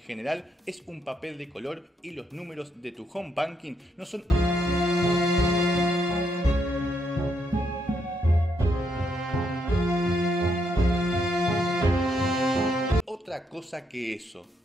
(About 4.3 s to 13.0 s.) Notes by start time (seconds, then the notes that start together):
4.30 C#2 F3 F4 G#4 C#5 F5, taiko
4.66 C#2 C#4
5.02 C#2 F3 G#3 F4, taiko mid
5.38 C#2 G#4, taiko
5.73 C#2 C#4
6.09 C#2 F3 G#3 F4
6.44 C#2 C#3 C#4 G#4 C#5, taiko
6.80 C#2 C#4
7.16 C#2 F3 G#3 F4, taiko mid
7.52 C#2 G#4 G#5, taiko high
7.88 C#2 C#4 F#5, taiko high
8.23 C#2 F3 G#3 F4 F5, taiko low
8.60 F2 C3 C4 G#4 C5 F5, taiko
8.96 F2 C4
9.32 F2 F3 G#3 F4, taiko mid
9.68 F2 F3 F4 G#4 F5, taiko
10.05 F2 C4
10.40 F2 F3 G#3 F4
10.75 F2 F3 F4 G#4 F5, taiko
11.12 F2 C4
11.47 F2 F3 G#3 F4, taiko mid
11.82 F2 C3 C4 G#4 C5, taiko
12.18 F2 C4
12.55 F2 F3 G#3 F4
12.91 D2 F3 F4 A4 F5, taiko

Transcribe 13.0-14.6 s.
otra cosa que eso.